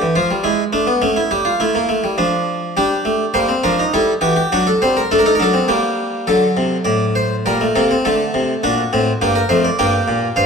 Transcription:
harpsichord
0.02 E3
0.16 F3 F4
0.31 G3
0.44 G#3 E4
0.73 A3 D4
0.87 B3
1.02 A3 C#4
1.16 E4
1.31 G3 G4
1.45 F4
1.60 A3 E4
1.75 A#3
1.89 A3
2.04 G3
2.18 F3 D4
2.77 G3 D4 G4
3.05 A3
3.34 G3 A#3 C5
3.49 C4
3.64 F3 D4 A#4
3.79 D#4
3.94 G3 E4 A4
4.21 E3 F#4 G4
4.36 G4
4.52 F#3 D4 F#4
4.67 A4
4.82 G3 C4 C5
4.97 A#4
5.11 A3 D4 A4
5.19 A#4
5.26 D#4 A4
5.35 A#4
5.39 F#3 D4 A4
5.53 C4
5.68 G3 A#3 G4
6.27 D3 F#3 A4
6.57 C3
6.85 A2 D5
7.15 C5
7.46 A#2 G3 A#4
7.61 A3
7.76 C3 A#3 A4
7.91 C4
8.05 D3 A3 A4
8.34 C3
8.63 A#2 D4 F#4
8.93 A2 C4
9.21 G2 A#3 G4
9.36 A#4
9.49 F2 A3 C5
9.64 D5
9.79 G2 A#3 G4 G5
10.08 A#2
10.36 G2 C5 F5

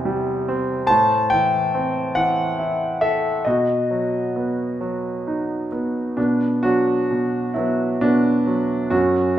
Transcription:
grand piano
Already playing: E2 C3 E3 E4 C5
0.05 G3
0.48 C4
0.87 A2 C5 A5
1.30 E3 G5
1.75 C4
2.15 E3 F#5
2.59 E4
3.01 A4 E5
3.45 B2 F#4 D#5
3.91 F#3
4.36 B3
4.81 F#3
5.27 D#4
5.72 B3
6.17 B2 B3 D4
6.63 F#3 D4 F#4
7.11 B2
7.54 F#3 B3 E4
8.01 B2 B3 D4
8.47 F#3
8.90 F#2 C#4 F#4

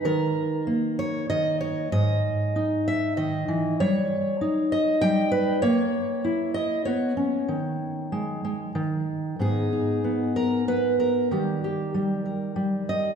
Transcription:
steel-string acoustic guitar
0.05 D#3 A#4
0.67 A#3
0.99 C#5
1.30 D#3 D#5
1.61 C#5
1.92 G#2 D#5
2.56 D#4
2.88 E5
3.17 D#3 D#5
3.48 E3
3.80 G3 C#5
4.41 D#4
4.72 D#5
5.01 G3 G5
5.32 B4
5.62 A#3 C#5
6.24 E4
6.54 D#5
6.85 B3 C#5
7.17 C#4
7.48 D#3
8.12 G#3
8.45 G#3
8.75 D#3
9.39 G#2 B3 D#4 G#4
9.73 D#4
10.04 B3
10.36 A#4
10.68 B3 B4
11.00 A#4
11.31 D#3 G3 G4
11.64 G4
11.94 G3
12.25 A#4
12.56 G3
12.89 D#5

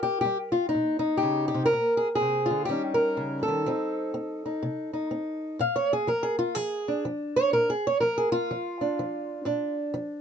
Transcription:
steel-string acoustic guitar
Already playing: D#3 A#4
0.03 G4
0.21 G4
0.25 G3
0.52 F4
0.69 D#4
0.75 A#2
0.99 D#4
1.17 G4
1.23 C#3
1.48 G4
1.54 C3
1.66 A#4
1.73 A#2
1.97 G#4
2.15 G#4
2.21 C3
2.46 F4
2.50 D3
2.65 D#3 G4
2.69 G3 C#4 D#4
2.94 A#4
3.17 C#3
3.43 A4
3.48 D#3
3.66 F3 C4 D#4
4.14 C4
4.46 D#4
4.63 C3
4.93 D#4
5.11 C4
5.59 A#2 F5
5.76 C#5
5.93 G#4
6.07 F3 A#4
6.23 G#4
6.39 F4
6.55 F3 G#4
6.88 D4
7.05 F3
7.36 C#5
7.53 A#2 A#4
7.70 G#4
7.87 C#5
8.00 F3 A#4
8.18 G#4
8.32 F4
8.51 F3
8.81 D4
8.99 F3
9.45 A#2 D4
9.94 F3

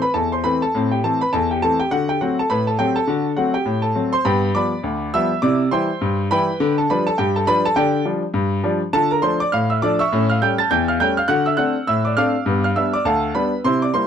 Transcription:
grand piano
0.02 B4 B5
0.14 E2 A4 A5
0.32 C5 C6
0.44 E3 A3 C4 B4 B5
0.62 A4 A5
0.75 A2 C4
0.91 G4 G5
1.04 E3 A3 C4 A4 A5
1.21 B4 B5
1.33 E2 A4 A5
1.51 G4 G5
1.62 E3 A3 C4 A4 A5
1.80 G4 G5
1.91 D3 F#4 F#5
2.09 G4 G5
2.21 F#3 A3 C4 F#4 F#5
2.39 A4 A5
2.50 A2 B4 B5
2.67 A4 A5
2.79 F#3 A3 C4 G4 G5
2.96 A4 A5
3.07 D3 F#4
3.37 F#3 A3 C4 F#4 F#5
3.54 G4 G5
3.66 A2
3.82 A4 A5
3.95 F#3 A3 C4
4.13 C5 C6
4.25 G2 B3 B4 G5 B5
4.55 F3 G3 B3 D5 B5 D6
4.84 D2
5.14 F3 G3 B3 E5 E6
5.42 C3 E4 D5 D6
5.71 E3 G3 E4 C5 G5 C6
6.01 G2
6.31 E3 G3 E4 B4 G5 B5
6.60 D3
6.78 A4 A5
6.90 F3 G3 D4 B4 B5
7.07 A4 A5
7.18 G2 G4 G5
7.36 A4 A5
7.47 F3 G3 D4 B4 B5
7.65 A4 A5
7.76 D3 G4 D5 G5
8.05 F3 G3 D4
8.34 G2
8.63 F3 G3 D4
8.93 D3 F4 A4 A5
9.11 A#4 A#5
9.22 F3 A3 D4 C5 C6
9.40 D5 D6
9.52 A2 F5 F6
9.70 E5 E6
9.82 F3 A3 D4 D5 D6
9.99 E5 C#6 E6
10.13 A2 C#4
10.30 F5 F6
10.42 G3 A3 C#4 G5 G6
10.58 A5 A6
10.71 E2 G5 G6
10.88 F5 F6
11.00 G3 A3 C#4 G5 G6
11.17 F5 F6
11.28 D3 F#4 F#5 F#6
11.46 E5 E6
11.57 A3 C4 D4 F#5 F#6
11.87 A2 E5 E6
12.05 D5 D6
12.17 A3 C4 D4 F5 D6 F6
12.46 G2 B3
12.64 F5 F6
12.76 G3 B3 D4 E5 E6
12.94 D5 D6
13.05 D2 A4 F5 A5
13.35 G3 B3 D4 B4 B5
13.65 C3 E4 C5 C6
13.82 D5 D6
13.94 G3 A#3 E4 C5 C6

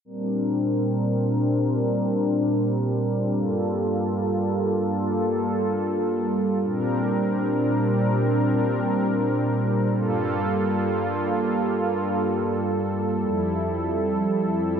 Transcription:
analog synth pad
0.05 A#2 G3 C4 D4 A#4
3.33 G2 A#3 F4 A4
6.62 A#2 G3 C4 D4 A#4
9.91 G2 G3 A#3 F4 A4
13.20 F2 F3 E4

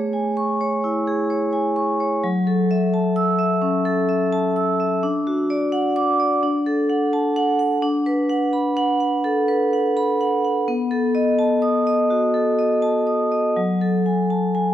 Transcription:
vibraphone
Already playing: A3 G#4 C#5
0.13 G#5
0.37 C#6
0.61 C#5
0.84 E4
1.08 G#4
1.30 C#5
1.53 G#5
1.76 C#6
2.00 C#5
2.24 F#3
2.47 A4
2.71 E5
2.94 A5
3.16 E6
3.39 E5
3.62 C#4
3.85 A4
4.09 E5
4.33 A5
4.56 E6
4.80 E5
5.03 D4
5.27 F#4
5.50 D5
5.72 F#5
5.96 D6
6.20 D5
6.43 D4
6.66 A4
6.90 F#5
7.13 A5
7.36 F#5
7.59 F#5
7.82 D4
8.06 B4
8.29 F#5
8.53 B5
8.77 F#5
9.00 F#5
9.24 A4
9.48 B4
9.73 F#5
9.97 B5
10.21 F#5
10.45 F#5
10.68 B3
10.91 A4
11.15 D#5
11.39 A5
11.62 D#6
11.87 D#5
12.10 F#4
12.34 A4
12.59 D#5
12.82 A5
13.07 D#6
13.32 D#5
13.57 F#3
13.81 A4
14.06 G#5
14.30 A5
14.55 G#5

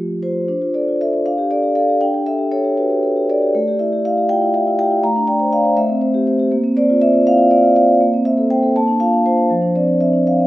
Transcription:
vibraphone
Already playing: F3 A3 F4 G4
0.23 F4 C5
0.48 D4
0.62 F4
0.74 A4 D5
0.88 F4
1.01 A4 E5
1.13 F4
1.26 D4 F5
1.38 G4
1.51 A4 D5
1.63 G4
1.75 A4 F5
1.89 G4
2.01 D4 G5
2.14 G4
2.26 A4 E5
2.38 G4
2.52 A4 C#5
2.64 G4
2.77 F#4 B4
2.90 G4
3.03 A4
3.17 G4
3.29 A4 D5
3.42 G4
3.55 A3
3.68 G4
3.79 E4 E5
3.93 G4
4.05 E4 F5
4.17 G4
4.29 F4 G5
4.42 E4
4.54 G4 E5
4.67 E4
4.79 G4 G5
4.91 E4
5.03 A3 A#5
5.16 D4
5.27 D5 G5
5.40 C5
5.52 D5 F5
5.65 C5
5.77 A3 E5
5.89 C4
6.01 C5
6.14 G4
6.27 C5
6.39 G4
6.51 A#3
6.64 C4
6.77 C5 D5
6.90 F4
7.02 C5 E5
7.13 F4
7.27 E4 F5
7.38 F4
7.51 C5 D5
7.63 F4
7.76 C5 F5
7.88 F4
8.01 A#3
8.13 C4
8.25 C5 E5
8.37 A4
8.50 C5 G5
8.63 A4
8.76 A#3 A5
8.87 D4
9.00 F4 F5
9.13 D4
9.26 F4 C5
9.37 D4
9.50 F3
9.62 D4
9.75 C4 D5
9.88 D4
10.01 C4 E5
10.13 D4
10.27 C4 F5
10.40 C4

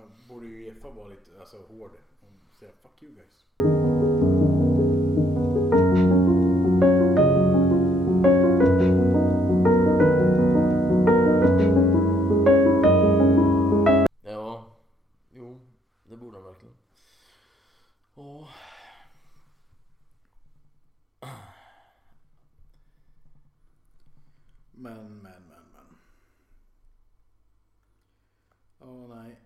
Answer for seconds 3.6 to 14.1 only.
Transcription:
grand piano
Already playing: F#2 D#3 B3 G#4 A#4
3.64 D#3
3.84 B3
4.02 G#4
4.21 F#2
4.41 D#3
4.60 B3
4.78 G#4
5.17 D#3
5.36 B3
5.55 G#4
5.72 F#2 A#4
5.91 F#3
6.11 C#4
6.27 F4
6.64 F#3
6.82 C#4 C#5
7.00 F4
7.17 C#3 D#5
7.37 F#3
7.54 C#4
7.71 F4
8.07 F#3
8.24 C#4 C#5
8.43 F4
8.60 F#2 B4
8.80 F#3
8.98 B3
9.14 D#4
9.49 F#3
9.65 B3 A#4
9.86 D#4
10.00 D#3 B4
10.19 F#3
10.38 B3
10.55 D#4
10.90 F#3
11.07 B3 A#4
11.26 D#4
11.42 F#2 B4
11.59 G#3
11.76 C#4
11.94 E4
12.30 G#3
12.46 C#4 C#5
12.66 E4
12.84 F#2 D#5
13.03 G#3
13.20 C#4
13.37 E4
13.72 G#3
13.86 C#4 E5

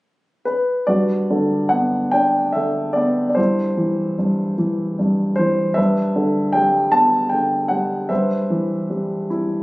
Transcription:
grand piano
0.45 B4
0.87 G2 F#4 B4 D5
1.30 D3
1.69 B3 F#5
2.11 D4 G5
2.53 D3 E5
2.93 B3 D5
3.29 D5
3.35 G2 E4 C5
3.77 E3
4.19 G2
4.58 E3
4.99 G2
5.36 E3 C5
5.74 G2 B4 E5
6.16 D3
6.53 G3 G5
6.92 B3 A5
7.29 D3 G5
7.68 G3 F#5
8.09 G2 B4 C5 E5
8.50 E3
8.90 G3
9.30 E4

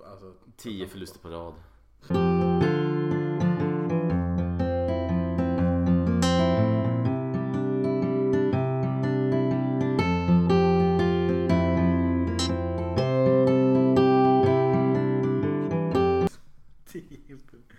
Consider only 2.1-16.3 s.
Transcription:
steel-string acoustic guitar
Already playing: F2 F3 C4 F4
2.14 G4
2.41 C4
2.61 D3 F4
3.11 D4
3.40 F3 D4
3.60 D3
3.89 E3
4.10 F2
4.38 F3
4.59 C4
4.88 E4
5.09 F3
5.38 C4
5.58 F2
5.86 F3
6.07 A#3
6.22 C4
6.39 E4
6.57 A2
6.84 A#2
7.05 C3
7.34 G3
7.54 D4
7.84 E4
8.02 G3
8.33 D4
8.53 C3
8.83 G3
9.03 D4
9.32 E4
9.51 G3
9.81 D4
9.99 F2 A4
10.28 F3
10.49 G4
10.80 F4
10.99 F4
11.29 C4
11.49 F2 E4
11.77 F3
12.27 A#3
12.39 C4
12.49 C4
12.78 A4
12.96 C3 C5
13.26 G3
13.47 A4
13.75 E4
13.96 G4
14.24 E4
14.43 C3 E4
14.73 G3
14.95 D4
15.23 D4
15.43 D3
15.71 E3
15.91 F2 G4
16.21 F3

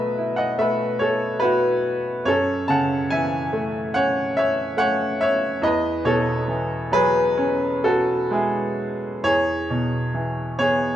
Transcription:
grand piano
Already playing: B2 F#3 A3 F#4 B4 D#5 E5
0.18 E4
0.36 D#5 F#5
0.58 A3 B4 E5
0.99 A4 C#5
1.40 E4 F#4 B4
2.25 F#2 A4 C#5
2.68 C#3 F#5 A5
3.10 E3 E5 G#5
3.53 A3
3.94 C#4 C#5 F#5
4.37 C#5 E5
4.77 A3 C#5 F#5
5.21 C#5 E5
5.62 E2 B4 D#5
6.05 B2 A4 C#5
6.48 E3
6.92 F#3 G#4 B4
7.37 C#4
7.84 F#4 A4
8.31 G#3 E4 G#4
9.23 E2 G#4 C#5
9.70 B2
10.14 E3
10.59 B3 G#4 C#5

